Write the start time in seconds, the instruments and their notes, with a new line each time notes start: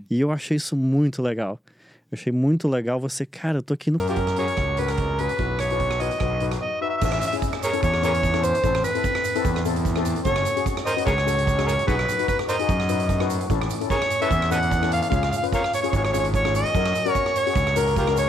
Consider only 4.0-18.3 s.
Already playing: fingered electric bass F#2
4.07 steel pan C#4 F#4 A#4, harmonica F4 G4 A#4, closed hi-hat
4.16 kick, closed hi-hat
4.27 cross-stick
4.36 steel pan C#4 F#4 A#4, harmonica G#4 A#4 C#5, closed hi-hat
4.48 closed hi-hat
4.57 fingered electric bass C#2, kick, cross-stick, closed hi-hat
4.77 steel pan C#4 F#4 A#4, harmonica B4, closed hi-hat
4.88 harmonica A#4, cross-stick, closed hi-hat
4.97 kick, closed hi-hat
5.19 steel pan C#4 F#4 G#4, harmonica B4, closed hi-hat
5.29 closed hi-hat
5.38 fingered electric bass B1, steel pan E4 F#4 B4, kick, closed hi-hat
5.59 harmonica C#5, cross-stick, closed hi-hat
5.70 steel pan E4 F#4 B4, closed hi-hat
5.80 kick, closed hi-hat
5.91 cross-stick
6.00 steel pan E4 F#4 B4, harmonica D#5, closed hi-hat
6.11 closed hi-hat
6.20 fingered electric bass B1, steel pan D#4 F#4 B4, kick, cross-stick, closed hi-hat
6.40 steel pan D#4 F#4 B4, closed hi-hat
6.52 cross-stick, closed hi-hat
6.62 harmonica D#5
6.81 steel pan D#4 F#4 B4, harmonica E5
6.90 harmonica E5
6.97 harmonica E5, crash
7.02 fingered electric bass A1, steel pan C#4 E4 A4, harmonica E5, kick, shaker
7.12 harmonica E5, cross-stick
7.20 harmonica E5, closed hi-hat, shaker
7.27 harmonica E5
7.32 steel pan C#4 E4 G#4, closed hi-hat
7.42 kick, closed hi-hat, shaker
7.53 cross-stick
7.62 harmonica G#4 A#4 C#5, closed hi-hat, shaker
7.73 steel pan C#4 E4 A4, closed hi-hat
7.83 fingered electric bass E2, harmonica C#5, kick, closed hi-hat, shaker
7.94 cross-stick
8.02 steel pan C#4 E4 B4, harmonica G#4 A#4 C#5, closed hi-hat, shaker
8.14 closed hi-hat, shaker
8.23 kick, closed hi-hat, shaker
8.33 steel pan C#4 E4 A4, cross-stick
8.43 harmonica C5, closed hi-hat, shaker
8.55 closed hi-hat
8.63 fingered electric bass A1, steel pan C4 E4 A4, kick, closed hi-hat, shaker
8.75 cross-stick
8.84 harmonica B4, closed hi-hat, shaker
8.95 steel pan C4 E4 A4, closed hi-hat
9.04 kick, closed hi-hat, shaker
9.15 cross-stick
9.24 closed hi-hat, shaker
9.35 steel pan C4 E4 A4, closed hi-hat
9.45 fingered electric bass E2, kick, closed hi-hat, shaker
9.56 cross-stick
9.65 steel pan C4 E4 A4, closed hi-hat, shaker
9.76 closed hi-hat, shaker
9.85 kick, closed hi-hat, shaker
9.96 steel pan C4 E4 A4, cross-stick
10.05 closed hi-hat, shaker
10.16 closed hi-hat
10.25 fingered electric bass F#1, steel pan C#4 F#4 A4, harmonica C#5, kick, closed hi-hat, shaker
10.36 cross-stick
10.45 closed hi-hat, shaker
10.56 steel pan C#4 F#4 G#4, closed hi-hat
10.66 kick, closed hi-hat, shaker
10.77 cross-stick
10.86 harmonica A#4 C5 D#5, closed hi-hat, shaker
10.97 steel pan C#4 F#4 B4, closed hi-hat
11.06 fingered electric bass C#2, harmonica G#4 A#4 C#5, kick, closed hi-hat, shaker
11.18 cross-stick
11.26 steel pan C#4 F#4 A4, closed hi-hat, shaker
11.38 closed hi-hat, shaker
11.47 kick, closed hi-hat, shaker
11.58 steel pan C#4 F#4 G#4, cross-stick
11.66 harmonica G#4 A#4 C#5, closed hi-hat, shaker
11.79 closed hi-hat
11.87 fingered electric bass B1, steel pan D#4 F#4 B4, harmonica F#4 G#4 B4, kick, closed hi-hat, shaker
11.99 cross-stick
12.09 closed hi-hat, shaker
12.19 steel pan D#4 F#4 B4, closed hi-hat
12.28 harmonica B4, kick, closed hi-hat, shaker
12.39 cross-stick
12.49 harmonica A#4 C5 D#5, closed hi-hat, shaker
12.59 steel pan D#4 F#4 G#4, closed hi-hat
12.69 fingered electric bass F#2, kick, closed hi-hat, shaker
12.80 cross-stick
12.89 steel pan D#4 F#4 B4, closed hi-hat, shaker
13.00 closed hi-hat
13.09 kick, closed hi-hat, shaker
13.20 steel pan D#4 F#4 B4, cross-stick
13.30 closed hi-hat, shaker
13.41 closed hi-hat
13.50 fingered electric bass A1, steel pan C#4 E4 A4, kick, closed hi-hat, shaker
13.62 cross-stick
13.70 closed hi-hat, shaker
13.81 steel pan C#4 E4 A4, closed hi-hat
13.90 harmonica G#4 A#4 C#5, kick, closed hi-hat, shaker
14.02 cross-stick
14.10 closed hi-hat, shaker
14.21 steel pan C#4 E4 A4, harmonica B4 C#5 E5, closed hi-hat
14.31 fingered electric bass E2, kick, closed hi-hat, shaker
14.42 cross-stick
14.51 steel pan C#4 E4 A4, harmonica B4 D#5 F#5, closed hi-hat, shaker
14.63 closed hi-hat, shaker
14.71 kick, closed hi-hat, shaker
14.82 steel pan C#4 E4 A4, cross-stick
14.92 harmonica F5, closed hi-hat
15.02 harmonica F5, closed hi-hat
15.10 fingered electric bass C#2, steel pan C#4 F4 G#4, harmonica F5, kick, closed hi-hat, shaker
15.16 harmonica F5
15.23 harmonica F5, cross-stick
15.31 harmonica F5, closed hi-hat, shaker
15.37 harmonica F5
15.43 steel pan C#4 F4 B4, closed hi-hat
15.53 harmonica A#4 C#5 F5, kick, closed hi-hat, shaker
15.64 cross-stick
15.73 harmonica C#5, closed hi-hat, shaker
15.82 steel pan C#4 F4 G#4, harmonica C#5, closed hi-hat
15.90 fingered electric bass G#1, harmonica C#5, kick, closed hi-hat
15.94 harmonica C#5, shaker
16.04 harmonica C#5, cross-stick
16.12 steel pan C#4 F4 G#4, harmonica C#5, closed hi-hat, shaker
16.19 harmonica C#5
16.25 closed hi-hat, shaker
16.34 harmonica C#5, kick, closed hi-hat, shaker
16.45 steel pan C#4 F4 G#4, cross-stick
16.55 harmonica D#5, closed hi-hat, shaker
16.65 closed hi-hat
16.75 fingered electric bass F#2, steel pan C#4 F#4 A#4, kick, closed hi-hat, shaker
16.86 cross-stick
16.95 closed hi-hat, shaker
17.06 steel pan C#4 F#4 A#4, closed hi-hat
17.12 harmonica C#5, kick, closed hi-hat, shaker
17.26 cross-stick
17.36 harmonica C#5, closed hi-hat, shaker
17.46 steel pan C#4 F#4 G#4, closed hi-hat
17.55 fingered electric bass C#2, kick, closed hi-hat, shaker
17.67 cross-stick
17.76 steel pan C#4 F#4 A#4, harmonica A#4, closed hi-hat, shaker
17.87 closed hi-hat, shaker
17.96 harmonica F4 G4 A#4, kick, closed hi-hat, shaker
18.07 steel pan C#4 F#4 A#4, cross-stick
18.17 harmonica C#5, closed hi-hat, shaker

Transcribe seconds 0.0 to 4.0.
E eu achei isso muito legal. Eu achei muito legal você, cara, eu tô aqui no